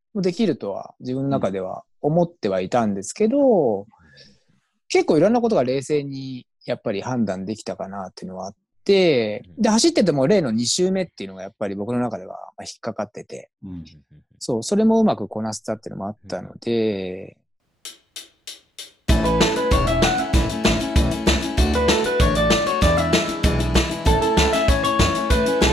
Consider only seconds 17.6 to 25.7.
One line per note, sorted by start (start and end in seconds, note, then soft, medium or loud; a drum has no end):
17.85 closed hi-hat medium
18.16 closed hi-hat medium
18.47 closed hi-hat medium
18.78 closed hi-hat medium
19.08 19.42 A1 medium
19.08 19.24 A2 medium
19.08 19.24 E3 medium
19.08 19.25 A3 medium
19.08 19.25 C#4 medium
19.08 19.23 E4 medium
19.08 kick loud
19.08 closed hi-hat medium
19.24 19.40 A3 soft
19.24 19.41 C#4 medium
19.24 19.40 E4 medium
19.24 19.40 B4 medium
19.24 closed hi-hat medium
19.40 19.56 E3 medium
19.40 19.56 A3 medium
19.40 19.56 C#4 medium
19.40 19.55 E4 medium
19.40 19.56 A4 medium
19.40 snare loud
19.40 closed hi-hat medium
19.55 19.71 A3 soft
19.55 19.71 C#4 soft
19.55 19.71 E4 soft
19.55 19.72 B4 medium
19.55 muted upright bass stroke medium
19.55 closed hi-hat medium
19.71 20.04 E1 medium
19.71 19.86 A2 medium
19.71 19.87 E3 medium
19.71 19.87 A3 medium
19.71 19.87 C#4 medium
19.71 19.85 E4 medium
19.71 19.87 C#5 medium
19.71 kick loud
19.71 closed hi-hat medium
19.86 20.03 A3 soft
19.86 20.03 C#4 soft
19.86 20.02 E4 soft
19.86 20.04 E5 loud
19.86 closed hi-hat medium
20.02 20.18 E3 medium
20.02 20.19 A3 medium
20.02 20.18 C#4 medium
20.02 20.16 E4 medium
20.02 20.19 F#5 loud
20.02 snare loud
20.02 closed hi-hat medium
20.18 20.33 A3 soft
20.18 20.33 C#4 medium
20.18 20.33 E4 medium
20.18 21.12 E5 medium
20.18 muted upright bass stroke medium
20.18 closed hi-hat medium
20.33 20.44 A1 loud
20.33 20.49 A2 medium
20.33 20.49 E3 medium
20.33 20.49 A3 medium
20.33 20.49 C#4 medium
20.33 20.48 E4 medium
20.33 kick loud
20.33 snare soft
20.33 closed hi-hat medium
20.49 20.63 A3 soft
20.49 20.64 C#4 medium
20.49 20.65 E4 soft
20.49 muted upright bass stroke medium
20.49 closed hi-hat medium
20.64 20.78 A1 medium
20.64 20.80 E3 medium
20.64 20.80 A3 medium
20.64 20.80 C#4 medium
20.64 20.79 E4 medium
20.64 snare loud
20.64 closed hi-hat medium
20.80 20.96 A3 medium
20.80 20.96 C#4 medium
20.80 20.95 E4 medium
20.80 muted upright bass stroke medium
20.80 closed hi-hat medium
20.96 21.09 B1 medium
20.96 21.11 A2 medium
20.96 21.11 E3 medium
20.96 21.12 A3 medium
20.96 21.11 C#4 medium
20.96 21.10 E4 medium
20.96 kick loud
20.96 closed hi-hat medium
21.11 21.26 A3 soft
21.11 21.27 C#4 medium
21.11 21.26 E4 medium
21.11 muted upright bass stroke medium
21.11 closed hi-hat medium
21.26 21.40 C#2 medium
21.26 21.42 E3 medium
21.26 21.42 A3 medium
21.26 21.42 C#4 medium
21.26 21.40 E4 medium
21.26 snare loud
21.26 closed hi-hat medium
21.41 21.57 A3 medium
21.41 21.58 C#4 medium
21.41 21.57 E4 medium
21.41 muted upright bass stroke medium
21.41 closed hi-hat medium
21.57 21.90 D2 medium
21.57 21.73 D3 medium
21.57 21.73 A3 medium
21.57 21.73 D4 medium
21.57 21.72 F#4 loud
21.57 kick loud
21.57 closed hi-hat medium
21.73 21.88 A3 soft
21.73 21.89 D4 medium
21.73 21.89 F#4 medium
21.73 21.90 B4 medium
21.73 closed hi-hat medium
21.88 22.04 D3 medium
21.88 22.05 A3 medium
21.88 22.05 D4 medium
21.88 22.03 F#4 medium
21.88 22.05 A4 medium
21.88 snare loud
21.88 closed hi-hat medium
22.04 22.20 A3 soft
22.04 22.21 D4 soft
22.04 22.20 F#4 medium
22.04 22.21 B4 medium
22.04 muted upright bass stroke medium
22.04 closed hi-hat medium
22.20 22.52 A1 medium
22.20 22.35 D3 medium
22.20 22.36 A3 medium
22.20 22.35 D4 medium
22.20 22.34 F#4 medium
22.20 22.36 C#5 medium
22.20 kick loud
22.20 closed hi-hat medium
22.35 22.51 A3 soft
22.35 22.51 D4 soft
22.35 22.51 F#4 soft
22.35 22.66 D5 loud
22.35 closed hi-hat medium
22.50 22.66 D3 medium
22.50 22.67 A3 medium
22.50 22.67 D4 medium
22.50 22.65 F#4 medium
22.50 snare loud
22.50 closed hi-hat medium
22.66 22.82 A3 soft
22.66 22.81 D4 medium
22.66 22.82 F#4 medium
22.66 22.81 C#5 medium
22.66 muted upright bass stroke medium
22.66 closed hi-hat medium
22.81 22.97 E2 medium
22.81 23.15 E2 medium
22.81 22.97 B2 medium
22.81 22.98 E3 medium
22.81 22.97 G#3 medium
22.81 22.97 D4 medium
22.81 22.96 E4 medium
22.81 22.97 D5 loud
22.81 kick loud
22.81 snare soft
22.81 closed hi-hat medium
22.97 23.11 E3 medium
22.97 23.12 G#3 soft
22.97 23.13 D4 medium
22.97 23.13 E4 medium
22.97 23.59 E5 loud
22.97 closed hi-hat medium
23.13 23.28 E3 medium
23.13 23.29 G#3 medium
23.13 23.28 D4 medium
23.13 23.27 E4 medium
23.13 snare loud
23.13 closed hi-hat medium
23.28 23.43 E3 soft
23.28 23.44 G#3 soft
23.28 23.44 D4 soft
23.28 23.44 E4 medium
23.28 muted upright bass stroke medium
23.28 closed hi-hat medium
23.43 23.77 B1 medium
23.43 23.59 E2 medium
23.43 23.60 B2 medium
23.43 23.60 E3 medium
23.43 23.60 G#3 medium
23.43 23.59 D4 medium
23.43 23.58 E4 medium
23.43 kick loud
23.43 closed hi-hat medium
23.59 23.73 E3 soft
23.59 23.74 G#3 soft
23.59 23.75 D4 medium
23.59 23.75 E4 medium
23.59 closed hi-hat medium
23.74 23.90 E3 medium
23.74 23.90 G#3 medium
23.74 23.90 D4 medium
23.74 23.88 E4 medium
23.74 kick medium
23.74 snare loud
23.74 closed hi-hat medium
23.89 24.05 E3 medium
23.89 24.05 G#3 medium
23.89 24.06 D4 medium
23.89 24.05 E4 medium
23.89 muted upright bass stroke medium
23.89 closed hi-hat medium
24.05 24.21 A1 medium
24.05 24.21 A2 medium
24.05 24.21 E3 medium
24.05 24.21 A3 medium
24.05 24.22 C#4 medium
24.05 24.21 E4 medium
24.05 24.20 A4 medium
24.05 kick loud
24.05 closed hi-hat medium
24.21 24.37 A3 soft
24.21 24.38 C#4 medium
24.21 24.37 E4 medium
24.21 24.50 A4 medium
24.21 muted upright bass stroke medium
24.21 closed hi-hat medium
24.37 24.52 C#2 medium
24.37 24.53 E3 medium
24.37 24.53 A3 medium
24.37 24.53 C#4 medium
24.37 24.51 E4 medium
24.37 snare medium
24.37 closed hi-hat medium
24.53 24.68 A3 soft
24.53 24.69 C#4 medium
24.53 24.68 E4 medium
24.53 24.68 E5 loud
24.53 muted upright bass stroke medium
24.53 snare soft
24.53 closed hi-hat medium
24.68 24.83 E2 medium
24.68 24.84 A2 medium
24.68 24.84 E3 medium
24.68 24.84 A3 medium
24.68 24.83 C#4 medium
24.68 24.82 E4 medium
24.68 24.83 C#5 loud
24.68 kick loud
24.68 closed hi-hat medium
24.83 24.98 A3 soft
24.83 25.00 C#4 soft
24.83 24.99 E4 soft
24.83 25.32 C#5 loud
24.83 muted upright bass stroke soft
24.83 closed hi-hat medium
24.99 25.14 F#2 loud
24.99 25.15 E3 medium
24.99 25.15 A3 medium
24.99 25.15 C#4 medium
24.99 25.13 E4 medium
24.99 kick medium
24.99 snare loud
24.99 closed hi-hat medium
25.14 25.30 A3 soft
25.14 25.31 C#4 medium
25.14 25.30 E4 medium
25.14 muted upright bass stroke medium
25.14 closed hi-hat medium
25.30 25.45 E2 medium
25.30 25.46 A2 medium
25.30 25.46 E3 medium
25.30 25.46 A3 medium
25.30 25.46 C#4 medium
25.30 25.45 E4 medium
25.30 25.61 B4 medium
25.30 kick loud
25.30 closed hi-hat medium
25.46 25.60 A3 soft
25.46 25.61 C#4 medium
25.46 25.61 E4 medium
25.46 closed hi-hat medium
25.61 25.72 B1 loud
25.61 25.72 E3 medium
25.61 25.72 A3 medium
25.61 25.72 C#4 medium
25.61 25.72 E4 medium
25.61 25.72 A4 medium
25.61 snare loud
25.61 closed hi-hat medium